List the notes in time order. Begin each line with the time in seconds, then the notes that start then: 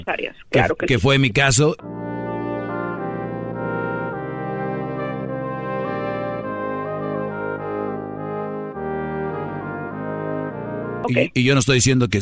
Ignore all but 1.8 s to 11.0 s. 1.82 A#1 F3 G3 D4
2.69 F4
2.96 A#1 E3 G3 C4 G4
3.53 E3 G3 C4 A#4
4.12 C2 D#3 G3 C4 G4
4.98 D5
5.27 D#3 G3 C4 C5
5.85 A#1 D5
6.42 G#1 D#3 G#3 C4 C5
6.86 D#5
7.00 D5
7.14 C5
7.30 A#4
7.58 D#3 G#3 C4 G#4
7.88 G4
8.15 D#3 G#3 C4 G#4
8.73 D#2 D#3 G3 A#3 G4
9.32 G1 G#4
9.46 G4
9.61 F4
9.90 G#1 D#3 G#3 C4 D#4
10.50 A#1 D3 G#3 A#3 D4
10.65 D#4
10.83 F4